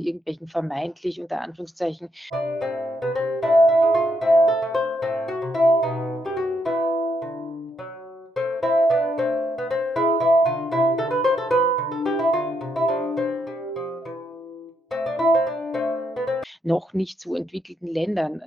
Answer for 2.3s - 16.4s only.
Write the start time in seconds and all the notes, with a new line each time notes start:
Already playing: C3
2.33 D4
2.61 A2 C4
3.02 C3 B3
3.15 C4
3.42 A2 D4 E4
3.68 E4
3.82 G#2
3.95 F4
4.21 A2 C4 E4
4.48 A4
4.62 A3
4.74 C5
5.02 A2 C4
5.28 F#4
5.42 C3
5.54 E4
5.83 B2 B3 D#4
6.25 F#2 G4
6.37 F#4
6.65 E3 B3 E4
7.22 D3
7.79 F#3
8.36 A3 C4
8.63 C4 E4
8.90 B3 D4
9.18 A3 C4
9.58 B3
9.71 C4
9.96 G#3 E4
10.20 E3 E4
10.45 D3 F4
10.71 C3 E4
10.98 D3 A4
11.11 B4
11.24 E3 C5
11.38 A4
11.51 F3 B4
11.78 D3
11.91 A4
12.05 E3 G4
12.19 E4
12.33 D3 F4
12.61 C3
12.76 E4
12.88 F3 D4
13.17 E3 C4
13.47 G3
13.76 F3
14.05 E3
14.91 A3 C4
15.06 D4
15.19 E4
15.34 C4
15.47 D4
15.74 A3 C4
16.16 B3
16.27 C4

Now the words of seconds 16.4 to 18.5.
noch nicht so entwickelten Ländern.